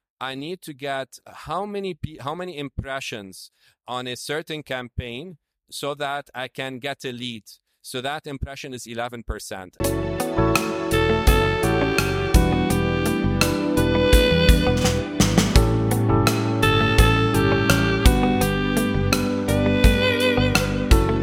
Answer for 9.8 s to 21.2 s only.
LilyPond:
<<
  \new Staff \with { instrumentName = "Alto saxophone" } { \time 4/4 \key g \lydian \tempo 4 = 84 r4. a'8 a'8 g'4 fis'8 | g'4 r8 b'2 r8 | r4. a'8 a'8 g'4 fis'8 | g'4 r8 b'2 r8 | }
  \new Staff \with { instrumentName = "Tine electric piano" } { \time 4/4 \key g \lydian <e' fis' a' cis''>8. <e' fis' a' cis''>4. r16 <e' a' cis'' fis''>4 <g d' e' b'>8~ | <g d' e' b'>4 <d' e' g' b'>8 <d' e' g' b'>4.~ <d' e' g' b'>16 r8. | <cis' e' g' a'>8. <cis' e' g' a'>4. r16 <cis' e' g' a'>4 <g b d' b'>8~ | <g b d' b'>4 <b d' g' b'>8 <b d' g' d''>4.~ <b d' g' d''>16 r16 <cis' e' fis' a'>8 | }
  \new Staff \with { instrumentName = "Tine electric piano" } { \clef bass \time 4/4 \key g \lydian r2. r8 e8~ | e4 r2. | a,4. r2 g,8~ | g,4 r2. | }
  \new Staff \with { instrumentName = "String machine" } { \time 4/4 \key g \lydian << { <e e' a'>2.~ <e e' a'>8 <e g d'>8~ | <e g d'>1 | <a cis'>2.~ <a cis'>8 <b d'>8~ | <b d'>2.~ <b d'>8 <e e' a'>8 | } \\ { cis'2.~ cis'8 b8~ | b1 | g1~ | g2.~ g8 cis'8 | } >> }
  \new Staff \with { instrumentName = "Clean electric guitar" } { \time 4/4 \key g \lydian cis'16 r16 b16 r16 a16 r8 a16 b16 r8 cis'16 cis'16 r8 b16 | b16 r16 a16 r16 g16 r8 g16 a16 r8 b16 b16 r8 a16 | cis'16 r16 b16 r16 a16 r8 a16 b16 r8 cis'16 cis'16 r8 b16 | b16 r16 a16 r16 g16 r8 g16 a16 r8 b16 b16 r8 a16 | }
  \new Staff \with { instrumentName = "Fingered electric bass" } { \clef bass \time 4/4 \key g \lydian fis,,8. a,,16 r8 e,,8 fis,,8 a,,8 fis,,8 e,,8 | e,,8. fis,,8 r16 e,,8 r16 e,16 e,16 e,,16 e,,16 r16 gis,,8 | a,,8. fis,,16 r8 g,,8 a,,8 g,,8 a,,8 g,,8 | g,,8. fis,,8 r16 g,,8 g,8 r16 g,,16 g,,8 fis,,8 | }
  \new DrumStaff \with { instrumentName = "Drums" } \drummode { \time 4/4 hh8 hh8 <hh ss>8 hh8 <hh bd>8 hh8 <hh ss>8 <hh bd>8 | hh8 hh8 <hh ss>8 hh8 <hh bd>8 <hh bd>8 sn8 sn16 sn16 | <hh bd>8 hh8 <hh ss>8 hh8 <hh bd>8 hh8 <hh ss>8 <hh bd>8 | hh8 hh8 <hh ss>8 hh8 <hh bd>8 hh8 <hh ss>8 <hh bd>8 | }
>>